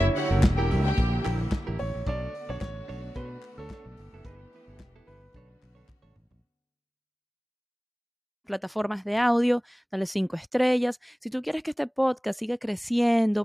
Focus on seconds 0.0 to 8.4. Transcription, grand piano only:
0, 0, Header, 1, 2, 480
1, 0, Start_track
1, 0, Key_signature, 2, "minor"
1, 0, Tempo, 545306
1, 1819, Time_signature, 4, 2, 24, 8
1, 7430, End_track
2, 0, Start_track
2, 0, Title_t, "Grand piano"
2, 0, Program_c, 0, 0
2, 0, Note_on_c, 0, 73, 78
2, 347, Note_off_c, 0, 73, 0
2, 1579, Note_on_c, 0, 73, 91
2, 1826, Note_off_c, 0, 73, 0
2, 1827, Note_on_c, 0, 74, 108
2, 2201, Note_off_c, 0, 74, 0
2, 2201, Note_on_c, 0, 73, 100
2, 2245, Note_off_c, 0, 73, 0
2, 2298, Note_on_c, 0, 73, 107
2, 2778, Note_on_c, 0, 71, 99
2, 2793, Note_off_c, 0, 73, 0
2, 3120, Note_off_c, 0, 71, 0
2, 3150, Note_on_c, 0, 69, 101
2, 3744, Note_on_c, 0, 71, 86
2, 3759, Note_off_c, 0, 69, 0
2, 4426, Note_off_c, 0, 71, 0
2, 4463, Note_on_c, 0, 71, 85
2, 5146, Note_off_c, 0, 71, 0
2, 7430, End_track
0, 0, End_of_file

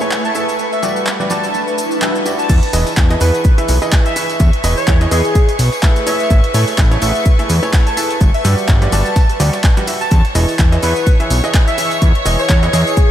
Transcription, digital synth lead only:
0, 0, Header, 1, 2, 480
1, 0, Start_track
1, 0, Key_signature, 4, "major"
1, 0, Tempo, 476190
1, 595, Time_signature, 4, 2, 24, 8
1, 13209, End_track
2, 0, Start_track
2, 0, Title_t, "Digital synth lead"
2, 0, Program_c, 0, 84
2, 249, Note_on_c, 0, 81, 87
2, 317, Note_off_c, 0, 81, 0
2, 354, Note_on_c, 0, 81, 73
2, 441, Note_off_c, 0, 81, 0
2, 729, Note_on_c, 0, 76, 89
2, 868, Note_off_c, 0, 76, 0
2, 1313, Note_on_c, 0, 81, 93
2, 1689, Note_off_c, 0, 81, 0
2, 2409, Note_on_c, 0, 81, 90
2, 2515, Note_off_c, 0, 81, 0
2, 3235, Note_on_c, 0, 71, 95
2, 3395, Note_off_c, 0, 71, 0
2, 4088, Note_on_c, 0, 76, 88
2, 4156, Note_off_c, 0, 76, 0
2, 4197, Note_on_c, 0, 76, 80
2, 4282, Note_off_c, 0, 76, 0
2, 4808, Note_on_c, 0, 73, 91
2, 4947, Note_off_c, 0, 73, 0
2, 5155, Note_on_c, 0, 68, 99
2, 5529, Note_off_c, 0, 68, 0
2, 6114, Note_on_c, 0, 76, 99
2, 6489, Note_off_c, 0, 76, 0
2, 7074, Note_on_c, 0, 76, 94
2, 7235, Note_off_c, 0, 76, 0
2, 7930, Note_on_c, 0, 81, 91
2, 7997, Note_off_c, 0, 81, 0
2, 8035, Note_on_c, 0, 81, 80
2, 8121, Note_off_c, 0, 81, 0
2, 8410, Note_on_c, 0, 76, 93
2, 8548, Note_off_c, 0, 76, 0
2, 8994, Note_on_c, 0, 81, 97
2, 9369, Note_off_c, 0, 81, 0
2, 10087, Note_on_c, 0, 81, 96
2, 10247, Note_off_c, 0, 81, 0
2, 10915, Note_on_c, 0, 71, 94
2, 11076, Note_off_c, 0, 71, 0
2, 11769, Note_on_c, 0, 76, 90
2, 11837, Note_off_c, 0, 76, 0
2, 11873, Note_on_c, 0, 76, 81
2, 11960, Note_off_c, 0, 76, 0
2, 12488, Note_on_c, 0, 73, 96
2, 12627, Note_off_c, 0, 73, 0
2, 12834, Note_on_c, 0, 68, 100
2, 13209, Note_off_c, 0, 68, 0
2, 13209, End_track
0, 0, End_of_file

